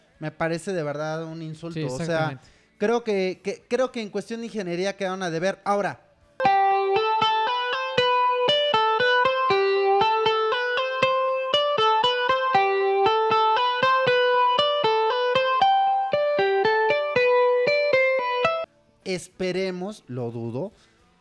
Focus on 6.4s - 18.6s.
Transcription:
X:1
M:6/8
L:1/8
Q:3/8=78
K:G
V:1 name="Clean electric guitar"
G2 A A B c | B2 d A B c | G2 A A B c | c2 d A B c |
G2 A A B c | B2 d A B c | g2 d G A d | B2 d c B e |]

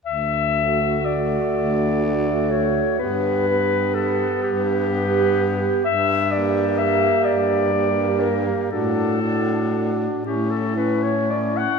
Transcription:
X:1
M:6/8
L:1/16
Q:3/8=41
K:D
V:1 name="Clarinet"
e4 d6 c2 | B4 A2 G6 | e2 d2 e2 d4 _B2 | A4- A z G A B c d f |]
V:2 name="Alto saxophone"
z2 F6 F4 | G2 G6 G4 | z2 G6 G4 | F2 F4 E2 E4 |]
V:3 name="Tenor saxophone"
z2 A,6 A,4 | B,2 B,6 B,4 | z2 _B,6 B,4 | D2 D4 C2 C4 |]
V:4 name="Baritone saxophone" clef=bass
D,,6 D,,6 | G,,6 G,,6 | G,,6 G,,6 | A,,6 A,,6 |]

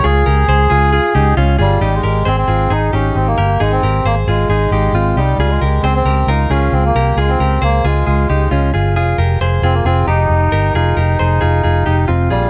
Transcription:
X:1
M:4/4
L:1/16
Q:1/4=134
K:Ab
V:1 name="Clean electric guitar"
[FA]2 [GB]2 [Ac]2 [FA]2 [FA]2 [EG]2 [DF]2 [FA]2 | [EG]2 [GB]2 [Ac]2 [FA]2 [EA]2 [EG]4 [GB]2 | [EA]2 [GB]2 [Ac]2 [FA]2 [EA]2 [EG]2 [CF]2 [EG]2 | [FA]2 [GB]2 [Ac]2 [GB]2 [FB]2 [FA]4 [GB]2 |
[FA]2 [GB]2 [Ac]2 [FA]2 [FA]2 [EG]2 [DF]2 [FA]2 | [FA]2 [GB]2 [Ac]2 [FA]2 [FA]2 [EG]4 [GB]2 | [FA]2 [GB]2 [Ac]2 [FA]2 [FA]2 [EG]2 [CF]2 [FA]2 |]
V:2 name="Melodica"
A12 z2 G,2- | G, A,3 C C3 E2 D2 C B,3 | A, C3 B,2 A,8 G,2- | G, A,3 C C3 E2 D2 C B,3 |
A, C3 B,2 A,8 z2 | z6 C B, C2 E6 | E12 z2 G,2 |]
V:3 name="Fingered electric bass" clef=bass
D,,2 D,,2 D,,2 D,,3 z D,,2 D,,2 G,,,2 | A,,,2 A,,,2 A,,,2 A,,,2 A,,,2 A,,,2 A,,,2 G,,,2 | A,,,2 A,,,2 A,,,2 A,,,2 A,,,2 A,,,2 A,,,2 C,,2 | D,,2 D,,2 D,,2 D,,2 D,,2 D,,2 D,,2 C,,2 |
D,,2 D,,2 D,,2 D,,2 D,,2 D,,2 D,,2 G,,,2 | F,,,2 F,,,2 F,,,2 F,,,2 F,,,2 F,,,2 F,,,2 G,,,2 | F,,,2 F,,,2 F,,,2 F,,,2 F,,,2 F,,,2 F,,,2 B,,,2 |]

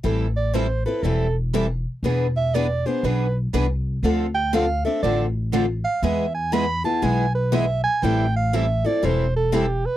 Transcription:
X:1
M:4/4
L:1/8
Q:"Swing" 1/4=120
K:Am
V:1 name="Soprano saxophone"
z d c B A z3 | z e d c B z3 | z g f e d z2 f | e ^g b a g B e g |
g f e d c A G B |]
V:2 name="Steel-string acoustic guitar"
[E,G,CEA] z [E,G,CEA] [CEA] [E,G,CEA] z [E,G,CEA] z | [E,B,D^G] z [E,B,DG] [B,DG] [E,B,DG] z [E,B,DG] z | [D,F,CDA] z [D,F,CDA] [CDA] [D,F,CDA] z [D,F,CDA] z | [E,^G,B,E^G] z [E,G,B,EG] [B,EG] [E,G,B,EG] z [E,G,B,EG] z |
[E,G,CEA] z [E,G,CEA] [CEA] [E,G,CEA] z [E,G,CEA] z |]
V:3 name="Steel-string acoustic guitar"
[E,G,CEA] z [E,G,CEA] z [E,G,CEA] z [E,G,CEA] z | [E,B,D^GB] z [E,B,DGB] z [E,B,DGB] z [E,B,DGB] z | [D,A,CFA] z [D,A,CFA] z [D,A,CFA] z [D,A,CFA] z | [E,^G,B,E^G] z [E,G,B,EG] z [E,G,B,EG] z [E,G,B,EG] z |
[E,G,CEA] z [E,G,CEA] z [E,G,CEA] z [E,G,CEA] z |]
V:4 name="Upright bass" clef=bass
A,,,4 E,,,4 | E,,,4 B,,,2 C,,2 | D,,4 A,,,4 | E,,4 B,,,4 |
A,,,4 E,,,4 |]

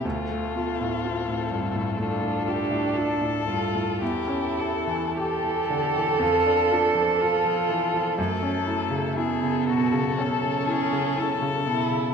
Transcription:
X:1
M:4/4
L:1/16
Q:1/4=60
K:Ddor
V:1 name="Violin"
A16 | A16 | [K:F#m] A16 |]
V:2 name="Violin"
F8 F2 G2 A4 | G2 A2 G4 F2 D2 F4 | [K:F#m] A4 G2 F2 A2 G2 A4 |]
V:3 name="Cello"
A,2 B,2 C4 D6 F2 | E4 A12 | [K:F#m] A,2 A,2 B,4 C6 E2 |]
V:4 name="Grand piano" clef=bass
D,, A, F A,, F A,, G,, A,, A, A,, F A,, F A,, G,, A,, | E,, ^C G E, G E, D, E, F,, D F F, F F, E, F, | [K:F#m] F,, C E C, E C, B,, C, C C, E C, E C, B,, C, |]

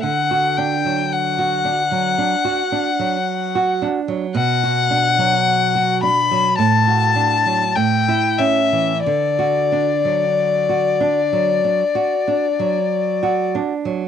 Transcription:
X:1
M:4/4
L:1/16
Q:1/4=53
K:D
V:1 name="Violin"
f2 g2 f8- f2 z2 | f6 b2 a4 g2 e2 | d12- d2 z2 |]
V:2 name="Nylon-string guitar"
D, F D F,2 F D F, D F D F,2 F D F, | B,, F D F,2 F D F, A,, F D F, A,, E C E, | D, F D F,2 F D F, D F D F,2 F D F, |]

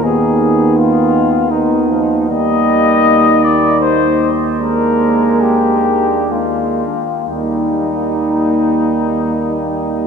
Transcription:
X:1
M:3/4
L:1/8
Q:1/4=75
K:Eb
V:1 name="Flugelhorn"
A2 F2 E2 | e3 d c z | B2 G2 F2 | E6 |]
V:2 name="French horn section"
E4 E2 | E6 | D4 D z | E6 |]
V:3 name="Euphonium"
_C4 C2 | B,4- B, z | B,4 B, z | B,6 |]
V:4 name="Trombone" clef=bass
E,4 E, F, | G,4- G, z | A,4 A, z | G,6 |]
V:5 name="Tuba" clef=bass
E,,6 | E,,6- | E,,4- E,, z | E,,6 |]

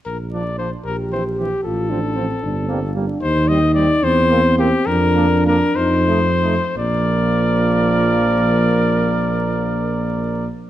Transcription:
X:1
M:6/8
L:1/16
Q:3/8=70
K:Bb
V:1 name="Trumpet"
B2 d2 c2 B2 c2 G2 | A8- A2 z2 | c2 e2 d2 c4 G2 | B4 B2 c6 |
d12- | d12 |]
V:2 name="French horn"
z6 G6 | F2 D2 C2 D2 C2 D2 | E6 C6 | D6 E3 z3 |
B,12- | B,12 |]
V:3 name="Flugelhorn"
z2 D2 D2 z2 C2 C2 | z2 C2 C2 z2 B,2 B,2 | z2 C2 C2 z2 C2 C2 | z2 D2 D2 z2 E2 E2 |
B12- | B12 |]
V:4 name="Trombone" clef=bass
z2 F,2 F,2 z2 =E,2 E,2 | z2 F,2 F,2 z2 G,2 G,2 | z2 G,2 G,2 z2 B,2 B,2 | z2 B,2 B,2 z2 A,2 A,2 |
F,12- | F,12 |]
V:5 name="Tuba" clef=bass
B,,,6 B,,,6 | A,,,6 G,,,6 | E,,6 =E,,6 | F,,6 F,,6 |
B,,,12- | B,,,12 |]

